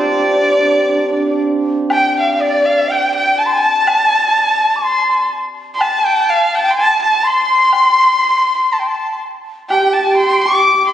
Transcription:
Already playing: hammered dulcimer C4 F4 G4, erhu D5
0.06 hammered dulcimer D4
0.12 hammered dulcimer D4
0.19 hammered dulcimer D4
0.28 hammered dulcimer D4
0.35 hammered dulcimer D4
0.46 hammered dulcimer D4
0.51 hammered dulcimer D4
0.58 hammered dulcimer D4
0.65 hammered dulcimer D4
0.73 hammered dulcimer D4
0.81 hammered dulcimer D4
0.89 hammered dulcimer D4
0.97 hammered dulcimer D4
1.04 hammered dulcimer D4
1.12 hammered dulcimer D4
1.20 hammered dulcimer D4
1.90 erhu G5, dizi A5, high woodblock
1.96 dizi G5
2.19 erhu F5
2.35 erhu F5, dizi F5
2.41 dizi D5, erhu D5
2.65 erhu F5
2.89 dizi G5, erhu G5
3.14 dizi G5, erhu G5
3.38 erhu A5, dizi A5
3.46 dizi C6
3.53 dizi G#5
3.64 dizi A5
3.87 high woodblock
4.76 dizi D6
4.83 dizi C6
5.75 dizi A5, erhu C6
5.81 erhu A5, high woodblock
6.06 erhu G5
6.30 erhu F5
6.55 erhu G5 A5
6.63 dizi G5
6.68 erhu G5 C6
6.75 dizi A5
6.80 erhu A5
7.02 erhu A5
7.24 dizi C6, erhu C6
7.73 high woodblock
8.73 dizi A5
8.80 dizi G5
8.87 dizi A5
9.70 hammered dulcimer G4, erhu G5, dizi A5, high woodblock
9.76 dizi G5
9.80 hammered dulcimer G4
9.86 hammered dulcimer G4
9.93 hammered dulcimer G4, erhu A5
10.01 hammered dulcimer G4
10.10 hammered dulcimer G4
10.15 hammered dulcimer G4, erhu C6
10.24 hammered dulcimer G4
10.30 hammered dulcimer G4
10.38 hammered dulcimer G4
10.42 hammered dulcimer G4, erhu D6
10.47 dizi D6
10.51 hammered dulcimer G4
10.61 hammered dulcimer G4
10.68 hammered dulcimer G4
10.74 hammered dulcimer G4
10.83 hammered dulcimer G4
10.87 hammered dulcimer G4, erhu C6

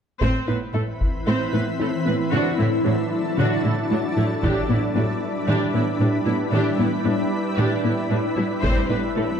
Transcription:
0.21 cello section A2, ambient pad E3 C4 E4 B4, synth arpeggio sound A3, viola section C4 C5, taiko
0.48 cello section A2, viola section B3 B4, synth arpeggio sound E4
0.74 cello section A2, viola section A3 A4, synth arpeggio sound E4
1.01 taiko
1.27 cello section A2, synth arpeggio sound A3, viola section C4 C5
1.53 cello section A2, viola section B3 B4, synth arpeggio sound E4
1.80 cello section A2, viola section A3 A4, synth arpeggio sound E4
2.06 cello section A2, viola section B3 B4, synth arpeggio sound C4
2.32 cello section A2, synth arpeggio sound D3, ambient pad F#3 D4 A4, viola section D4 F#4
2.58 cello section A2, synth arpeggio sound A3, viola section A3 E4
2.85 cello section A2, viola section F#3 D4, synth arpeggio sound A3
3.38 cello section A2, synth arpeggio sound D3, viola section D4 F#4
3.65 cello section A2, synth arpeggio sound A3, viola section A3 E4
3.91 cello section A2, viola section F#3 D4, synth arpeggio sound A3
4.17 cello section A2, synth arpeggio sound F#3, viola section A3 E4
4.43 cello section A2, synth arpeggio sound E3, ambient pad G3 E4 B4, viola section D4 G4, taiko
4.69 cello section A2, synth arpeggio sound B3, viola section B3 E4
4.96 cello section A2, viola section G3 D4, synth arpeggio sound B3
5.48 cello section A2, synth arpeggio sound E3, viola section D4 G4
5.74 cello section A2, synth arpeggio sound B3, viola section B3 E4
6.00 cello section A2, viola section G3 D4, synth arpeggio sound B3
6.26 cello section A2, synth arpeggio sound G3, viola section B3 E4
6.52 cello section A2, synth arpeggio sound E3, viola section D4 G4
6.78 cello section A2, viola section B3 E4, synth arpeggio sound B3
7.05 cello section A2, viola section G3 D4, synth arpeggio sound B3
7.57 cello section A2, synth arpeggio sound E3, viola section D4 G4
7.84 cello section A2, viola section B3 E4, synth arpeggio sound B3
8.11 cello section A2, viola section G3 D4, synth arpeggio sound B3
8.36 cello section A2, synth arpeggio sound G3, viola section B3 E4
8.63 cello section A2, ambient pad E3 C4, synth arpeggio sound A3, viola section C4 C5, taiko
8.89 cello section A2, viola section B3 B4, synth arpeggio sound E4
9.16 cello section A2, viola section A3 A4, synth arpeggio sound E4

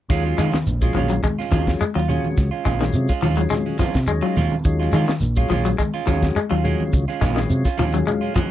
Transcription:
0.09 fingered electric bass D#2, tonewheel organ F#3 G#3 C#4 F4, clean electric guitar F#3 G#3 C#4 F4, kick, closed hi-hat, shekere
0.25 clean electric guitar G#3 C#4 F4
0.38 fingered electric bass D#3, clean electric guitar F#3 G#3 C#4 F4, snare, closed hi-hat, high conga, shekere
0.53 clean electric guitar D#3, muted fingered electric bass stroke, snare, high conga, shekere
0.66 fingered electric bass A#1, closed hi-hat, low conga, shekere
0.81 tonewheel organ F#3 G#3 C#4 F4, clean electric guitar G#3 C#4 F4, kick, shekere
0.95 fingered electric bass A#1, clean electric guitar F3 F#3 G#3 C#4 F4, closed hi-hat, high conga, low conga, shekere
1.10 clean electric guitar F#3, closed hi-hat, shekere
1.23 clean electric guitar G#3, kick, closed hi-hat, high conga, low conga, shekere
1.39 clean electric guitar G#3 C#4 F4, snare
1.51 fingered electric bass D#2, clean electric guitar F3 F#3 G#3 C#4 F4, tonewheel organ F#3 G#3 C#4 F4, kick, closed hi-hat, high conga, shekere
1.67 kick, snare, shekere
1.81 clean electric guitar G#3, muted fingered electric bass stroke, closed hi-hat, shekere
1.95 fingered electric bass D#2, clean electric guitar F#3 F4, muted clean electric guitar stroke, snare
2.08 clean electric guitar F#3 C#4 F4, tonewheel organ F#3 G#3 C#4 F#4, closed hi-hat, low conga, shekere
2.24 closed hi-hat, high conga
2.37 fingered electric bass C#2, kick, snare, closed hi-hat, shekere
2.51 clean electric guitar G#3 C#4 F4
2.65 fingered electric bass A#1, clean electric guitar G#3 C#4 F4, kick, closed hi-hat, high conga, shekere
2.80 clean electric guitar D#3, tonewheel organ F#3 G#3 C#4 F4, snare, shekere
2.93 fingered electric bass C3, closed hi-hat, shekere
3.08 clean electric guitar G#3 C#4 F4, kick, shekere
3.22 fingered electric bass D#2, clean electric guitar F3 F#3 G#3 C#4 F4, open hi-hat, high conga, low conga, shekere
3.36 tonewheel organ F#3 G#3 C#4 F4, clean electric guitar F#3, closed hi-hat, shekere
3.50 clean electric guitar G#3, snare, closed hi-hat, high conga, low conga, shekere
3.66 clean electric guitar G#3 C#4
3.79 clean electric guitar F3 F#3 G#3 C#4 F4, kick, snare, closed hi-hat, high conga, shekere
3.94 fingered electric bass C3, kick, snare, closed hi-hat, shekere
4.07 fingered electric bass D#2, tonewheel organ F#3 G#3 C#4 D#4, clean electric guitar G#3, closed hi-hat, shekere
4.22 clean electric guitar F#3 G#3 C#4 F4
4.36 fingered electric bass D#2, clean electric guitar F#3 G#3 C#4 F4, snare, open hi-hat, high conga, low conga, shekere
4.52 closed hi-hat, high conga
4.64 fingered electric bass D#2, tonewheel organ F#3 G#3 C#4 F4, kick, closed hi-hat, shekere
4.79 clean electric guitar G#3 C#4 F4, snare
4.92 fingered electric bass D#3, clean electric guitar F#3 G#3 C#4 F4, snare, closed hi-hat, high conga, shekere
5.07 clean electric guitar D#3, muted fingered electric bass stroke, snare, shekere
5.20 fingered electric bass A#1, closed hi-hat, shekere
5.36 tonewheel organ F#3 G#3 C#4 F4, clean electric guitar G#3 C#4 F4, kick, shekere
5.49 fingered electric bass A#1, clean electric guitar F3 F#3 G#3 C#4 F4, closed hi-hat, high conga, low conga, shekere
5.65 clean electric guitar F#3, closed hi-hat, shekere
5.78 clean electric guitar G#3, kick, closed hi-hat, high conga, shekere
5.94 clean electric guitar G#3 C#4 F4
6.05 fingered electric bass D#2, clean electric guitar F3 G#3 C#4 F4, tonewheel organ F#3 G#3 C#4 F#4, muted clean electric guitar stroke, kick, closed hi-hat, high conga, shekere
6.23 kick, snare, shekere
6.36 clean electric guitar G#3, muted fingered electric bass stroke, closed hi-hat, shekere
6.50 fingered electric bass D#2, clean electric guitar F#3 G#3 C#4 F4
6.64 tonewheel organ F#3 G#3 C#4 F4, clean electric guitar F#3 G#3 C#4, closed hi-hat, low conga, shekere
6.80 closed hi-hat, high conga
6.93 fingered electric bass C#2, kick, closed hi-hat, shekere
7.08 clean electric guitar G#3 C#4 F4, snare
7.21 fingered electric bass A#1, clean electric guitar F#3 G#3 C#4 F4, kick, snare, closed hi-hat, high conga, shekere
7.35 clean electric guitar D#3, tonewheel organ F#3 G#3 C#4 F4, snare, shekere
7.50 fingered electric bass C3, closed hi-hat, shekere
7.65 clean electric guitar C#4 F4, muted clean electric guitar stroke, kick, snare, shekere
7.77 fingered electric bass D#2, clean electric guitar F3 F#3 G#3 C#4 F4, tonewheel organ G#5, open hi-hat, high conga, low conga, shekere
7.93 tonewheel organ F#3 G#3 C#4 F4, clean electric guitar F#3, closed hi-hat, shekere
8.07 clean electric guitar G#3, tonewheel organ F5, closed hi-hat, low conga, shekere
8.21 clean electric guitar G#3 C#4 F4
8.35 clean electric guitar F3 F#3 G#3 C#4, tonewheel organ F#5, muted clean electric guitar stroke, kick, snare, closed hi-hat, high conga, shekere

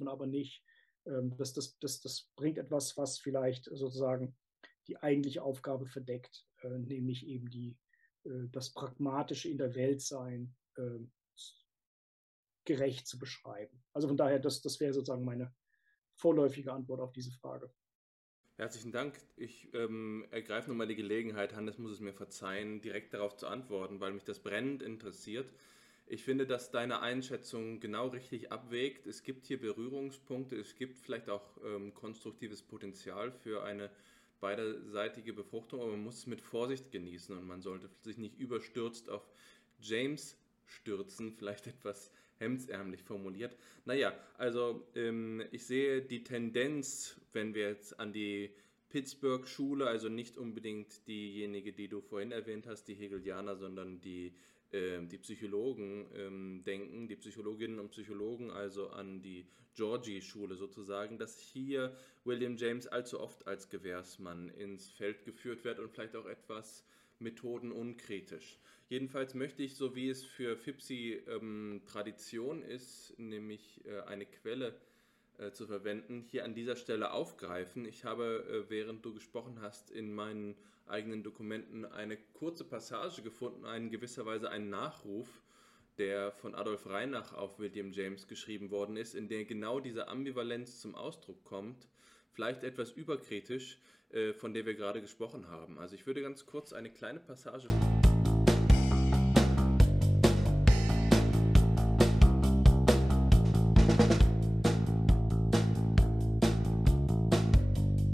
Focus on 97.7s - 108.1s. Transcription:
97.81 picked electric bass A1, closed hi-hat
98.03 picked electric bass A1, kick, closed hi-hat
98.25 picked electric bass A1, closed hi-hat
98.47 picked electric bass A1, snare, closed hi-hat, tambourine
98.70 picked electric bass C2, kick, crash
98.91 picked electric bass C2
99.12 picked electric bass C2, closed hi-hat
99.35 picked electric bass C2, snare, closed hi-hat, tambourine
99.57 picked electric bass C2, closed hi-hat
99.80 picked electric bass G1, kick, closed hi-hat
100.01 picked electric bass G1, closed hi-hat
100.23 picked electric bass G1, snare, closed hi-hat, tambourine
100.36 snare
100.45 picked electric bass G1, closed hi-hat
100.67 picked electric bass A1, kick, crash
100.89 picked electric bass A1, closed hi-hat
101.11 picked electric bass A1, snare, closed hi-hat, tambourine
101.33 picked electric bass A1, closed hi-hat
101.55 picked electric bass A1, kick, closed hi-hat
101.77 picked electric bass A1, closed hi-hat
101.98 picked electric bass A1, snare, closed hi-hat, tambourine
102.21 picked electric bass C2, kick, closed hi-hat
102.42 picked electric bass C2, closed hi-hat
102.65 picked electric bass C2, kick, closed hi-hat
102.87 picked electric bass C2, snare, closed hi-hat, tambourine
103.10 picked electric bass C2, closed hi-hat
103.32 picked electric bass A1, kick, closed hi-hat
103.44 snare
103.54 picked electric bass A1, closed hi-hat
103.76 picked electric bass A1, kick, snare
103.88 snare
103.98 picked electric bass A1, snare
104.10 snare
104.20 picked electric bass A1, kick, closed hi-hat
104.42 closed hi-hat
104.64 picked electric bass A1, snare, closed hi-hat, tambourine
104.87 picked electric bass A1, closed hi-hat
105.09 picked electric bass A1, kick, closed hi-hat
105.30 picked electric bass A1, closed hi-hat
105.53 picked electric bass A1, snare, closed hi-hat, tambourine
105.75 picked electric bass A1, closed hi-hat
105.98 picked electric bass A1, kick, closed hi-hat
106.21 closed hi-hat
106.42 picked electric bass A1, snare, closed hi-hat, tambourine
106.65 picked electric bass A1, closed hi-hat
106.86 picked electric bass C#2, kick, closed hi-hat
107.09 picked electric bass A1, closed hi-hat
107.31 picked electric bass A1, snare, closed hi-hat, tambourine
107.54 picked electric bass G1, kick, closed hi-hat
107.75 picked electric bass G1, closed hi-hat
107.98 closed hi-hat

